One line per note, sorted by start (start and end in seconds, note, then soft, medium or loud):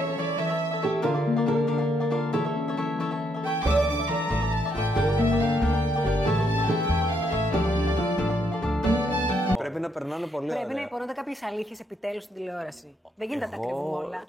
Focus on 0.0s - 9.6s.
0.00 0.17 E3 medium
0.00 1.10 C#4 medium
0.00 0.87 A4 medium
0.00 0.20 C#5 medium
0.07 0.18 A4 soft
0.07 0.18 C#5 soft
0.07 0.19 E5 medium
0.18 0.37 E3 medium
0.18 0.37 E4 medium
0.18 0.37 A4 medium
0.18 0.38 C#5 medium
0.18 0.40 D5 medium
0.18 0.38 E5 medium
0.38 1.10 E3 medium
0.38 0.51 E4 medium
0.38 0.49 A4 medium
0.38 0.49 C#5 medium
0.38 0.88 E5 medium
0.38 0.48 E5 medium
0.49 0.72 A4 soft
0.49 0.72 C#5 medium
0.49 0.70 E5 medium
0.71 0.81 A4 soft
0.71 0.82 C#5 soft
0.71 0.82 E5 soft
0.82 1.02 E4 medium
0.82 1.04 G4 loud
0.82 1.02 A4 medium
0.82 1.32 A4 medium
0.82 1.03 C#5 medium
0.82 1.03 E5 medium
1.02 1.46 D3 medium
1.02 1.15 D4 medium
1.02 1.49 F4 loud
1.02 1.14 A#4 medium
1.02 1.13 D5 medium
1.02 1.13 F5 medium
1.14 1.37 A#4 medium
1.14 1.36 D5 soft
1.14 1.35 F5 medium
1.26 3.49 A#3 medium
1.36 1.45 A#4 medium
1.36 1.47 D5 medium
1.36 1.47 F5 medium
1.46 1.67 D3 medium
1.46 1.66 D4 medium
1.46 1.67 A#4 medium
1.46 2.34 A#4 loud
1.46 1.67 D5 medium
1.46 1.67 F5 medium
1.67 2.38 D3 medium
1.67 1.80 D4 medium
1.67 1.79 A#4 medium
1.67 1.78 D5 medium
1.67 1.77 F5 medium
1.78 2.00 A#4 soft
1.78 2.00 D5 medium
1.78 1.99 F5 medium
2.00 2.10 A#4 soft
2.00 2.11 D5 soft
2.00 2.11 F5 soft
2.10 2.32 D4 medium
2.10 2.38 F4 medium
2.10 2.32 A#4 medium
2.10 2.33 D5 medium
2.10 2.33 F5 medium
2.32 2.76 E3 medium
2.32 2.45 E4 medium
2.32 2.45 A4 medium
2.32 3.40 A4 medium
2.32 2.45 C#5 medium
2.32 2.43 E5 medium
2.45 2.68 A4 soft
2.45 2.68 C#5 soft
2.45 2.67 E5 medium
2.56 3.94 C#4 medium
2.68 2.76 A4 medium
2.68 2.77 C#5 medium
2.68 2.78 E5 medium
2.77 2.97 E3 medium
2.77 2.99 E4 medium
2.77 2.99 A4 medium
2.77 2.99 C#5 medium
2.77 3.00 E5 medium
2.98 3.63 E3 medium
2.98 3.11 E4 medium
2.98 3.11 A4 medium
2.98 3.11 C#5 medium
2.98 3.10 E5 medium
3.11 3.34 A4 soft
3.11 3.34 C#5 soft
3.11 3.33 E5 medium
3.34 3.45 A4 soft
3.34 3.45 C#5 soft
3.34 3.45 E5 soft
3.43 3.66 E4 soft
3.43 5.24 A4 medium
3.43 3.65 A4 medium
3.43 3.66 C#5 medium
3.43 3.66 E5 medium
3.43 3.64 G5 loud
3.64 4.08 D2 loud
3.64 4.07 E3 medium
3.64 3.78 F4 medium
3.64 3.78 A4 medium
3.64 4.96 D5 medium
3.64 3.77 D5 medium
3.64 3.76 E5 medium
3.64 3.71 D6 loud
3.71 3.77 E6 medium
3.76 4.00 A4 soft
3.76 4.00 D5 soft
3.76 3.98 E5 soft
3.76 3.87 D6 loud
3.88 6.53 D4 medium
3.88 4.08 D6 medium
3.99 4.09 A4 soft
3.99 4.09 D5 soft
3.99 4.10 E5 medium
4.08 4.29 E3 medium
4.08 4.28 F4 medium
4.08 4.29 A4 medium
4.08 4.30 D5 medium
4.08 4.30 E5 medium
4.08 4.54 A#5 medium
4.30 4.59 A1 medium
4.30 5.01 E3 medium
4.30 4.42 F4 medium
4.30 4.41 A4 medium
4.30 4.41 D5 medium
4.30 4.40 E5 medium
4.42 4.65 A4 soft
4.42 4.64 D5 soft
4.42 4.64 E5 soft
4.53 4.75 A5 medium
4.65 4.76 A4 soft
4.65 4.76 D5 soft
4.65 4.75 E5 soft
4.72 4.89 A1 medium
4.72 6.31 F4 medium
4.72 4.92 G5 loud
4.77 4.95 F4 medium
4.77 4.96 A4 medium
4.77 4.96 D5 medium
4.77 4.97 E5 medium
4.94 5.38 G1 loud
4.94 5.38 D3 medium
4.94 5.08 D4 medium
4.94 6.25 A#4 medium
4.94 5.08 A#4 medium
4.94 5.08 D5 medium
4.94 5.17 G5 medium
4.94 5.07 G5 medium
5.09 5.31 A#4 soft
5.09 5.31 D5 soft
5.09 5.30 G5 medium
5.18 7.37 A#3 medium
5.18 5.40 E5 loud
5.31 5.40 A#4 soft
5.31 5.41 D5 soft
5.31 5.41 G5 soft
5.39 5.59 D3 medium
5.39 5.60 D4 medium
5.39 5.61 A#4 medium
5.39 5.61 D5 medium
5.39 5.61 F5 medium
5.39 5.62 G5 medium
5.60 5.90 D2 loud
5.60 6.30 D3 medium
5.60 5.73 D4 medium
5.60 5.73 A#4 medium
5.60 5.73 D5 medium
5.60 6.02 G5 medium
5.60 5.72 G5 medium
5.73 5.95 A#4 soft
5.73 5.95 D5 soft
5.73 5.94 G5 medium
5.95 6.05 A#4 soft
5.95 6.05 D5 soft
5.95 6.05 G5 soft
6.04 6.18 G1 medium
6.04 6.26 D4 soft
6.04 8.39 G4 medium
6.04 6.26 A#4 medium
6.04 6.25 D5 medium
6.04 6.26 D5 medium
6.04 6.27 G5 medium
6.24 6.67 A1 loud
6.24 6.66 E3 medium
6.24 6.38 E4 medium
6.24 6.68 A4 medium
6.24 6.37 A4 medium
6.24 6.38 C#5 medium
6.24 6.37 E5 medium
6.24 6.47 A5 medium
6.38 6.59 A4 soft
6.38 6.58 C#5 soft
6.38 6.57 E5 medium
6.47 7.81 C#4 medium
6.47 6.67 A5 loud
6.58 6.69 A4 soft
6.58 6.69 C#5 medium
6.58 6.68 E5 medium
6.67 6.86 E3 medium
6.67 6.89 E4 medium
6.67 7.53 A4 loud
6.67 6.89 A4 medium
6.67 6.89 C#5 medium
6.67 6.89 E5 medium
6.67 7.12 G5 loud
6.87 7.17 E2 medium
6.87 7.58 E3 medium
6.87 7.01 E4 medium
6.87 7.01 A4 medium
6.87 7.01 C#5 medium
6.87 7.00 E5 medium
7.01 7.23 A4 soft
7.01 7.22 C#5 soft
7.01 7.21 E5 soft
7.11 7.32 F5 medium
7.22 7.31 A4 soft
7.22 7.31 C#5 soft
7.22 7.32 E5 medium
7.31 7.46 A1 loud
7.31 7.52 E4 medium
7.31 8.62 A4 medium
7.31 7.52 A4 medium
7.31 7.53 C#5 medium
7.31 7.53 E5 medium
7.52 7.95 D2 loud
7.52 7.95 F3 medium
7.52 7.65 D4 medium
7.52 7.99 G4 medium
7.52 7.65 A4 medium
7.52 8.59 D5 medium
7.52 7.64 D5 medium
7.52 7.64 F5 medium
7.65 7.88 A4 soft
7.65 7.86 D5 soft
7.65 7.86 F5 medium
7.75 9.07 D4 medium
7.87 7.96 A4 soft
7.87 7.96 D5 soft
7.87 7.97 F5 medium
7.96 8.16 F3 medium
7.96 8.17 D4 medium
7.96 8.60 F4 medium
7.96 8.18 A4 medium
7.96 8.18 D5 medium
7.96 8.18 F5 medium
8.17 8.47 A1 medium
8.17 8.89 F3 medium
8.17 8.30 D4 medium
8.17 8.29 A4 medium
8.17 8.29 D5 medium
8.17 8.28 F5 medium
8.29 8.52 A4 soft
8.29 8.52 D5 soft
8.29 8.50 F5 medium
8.52 8.62 A4 soft
8.52 8.62 D5 soft
8.52 8.63 F5 soft
8.62 8.76 D2 medium
8.62 8.82 D4 medium
8.62 9.55 A4 medium
8.62 8.82 A4 medium
8.62 8.83 D5 medium
8.62 8.83 F5 medium
8.83 9.27 D2 loud
8.83 9.27 F#3 medium
8.83 9.55 B3 medium
8.83 9.28 D4 medium
8.83 9.28 A4 medium
8.83 9.29 D5 medium
8.83 9.06 D5 medium
8.83 9.29 F#5 medium
9.08 9.55 D4 medium
9.08 9.30 A5 loud
9.28 9.47 F#3 medium
9.28 9.49 D4 medium
9.28 9.49 A4 medium
9.28 9.48 D5 medium
9.28 9.48 F#5 medium
9.28 9.50 G5 loud
9.48 9.55 A1 loud
9.48 9.55 F#3 medium
9.48 9.55 D4 soft
9.48 9.55 A4 soft
9.48 9.55 D5 medium
9.48 9.55 F#5 medium